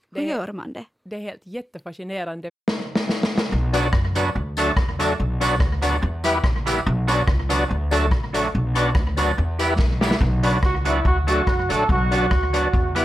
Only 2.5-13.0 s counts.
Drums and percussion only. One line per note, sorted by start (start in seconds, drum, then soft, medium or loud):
2.68 snare medium
2.95 snare medium
3.09 snare medium
3.23 snare medium
3.38 snare medium
3.74 closed hi-hat medium
3.74 tambourine medium
3.93 kick loud
3.93 cross-stick loud
4.15 closed hi-hat medium
4.15 tambourine medium
4.57 closed hi-hat medium
4.57 tambourine medium
4.77 kick loud
4.77 cross-stick loud
5.00 closed hi-hat loud
5.00 tambourine medium
5.41 closed hi-hat loud
5.41 tambourine medium
5.60 kick loud
5.60 cross-stick loud
5.82 closed hi-hat medium
5.82 tambourine medium
6.24 closed hi-hat loud
6.24 tambourine medium
6.44 kick loud
6.44 cross-stick loud
6.67 closed hi-hat loud
6.67 tambourine medium
7.08 closed hi-hat loud
7.08 tambourine medium
7.28 kick loud
7.28 cross-stick loud
7.50 closed hi-hat loud
7.50 tambourine medium
7.91 closed hi-hat loud
7.91 tambourine medium
8.11 kick loud
8.11 cross-stick loud
8.34 closed hi-hat loud
8.34 tambourine medium
8.76 closed hi-hat medium
8.76 tambourine medium
8.95 kick loud
8.95 cross-stick loud
9.17 closed hi-hat medium
9.17 tambourine medium
9.59 closed hi-hat medium
9.59 tambourine medium
9.79 kick loud
9.79 snare medium
10.01 snare medium
10.01 tambourine medium
10.11 snare medium
10.21 kick loud
10.43 closed hi-hat medium
10.63 kick loud
10.63 cross-stick loud
10.85 closed hi-hat medium
11.05 kick loud
11.28 closed hi-hat loud
11.47 kick loud
11.47 cross-stick loud
11.70 closed hi-hat medium
11.89 kick loud
12.12 closed hi-hat medium
12.31 kick loud
12.31 cross-stick loud
12.54 closed hi-hat medium
12.74 kick loud
12.96 closed hi-hat medium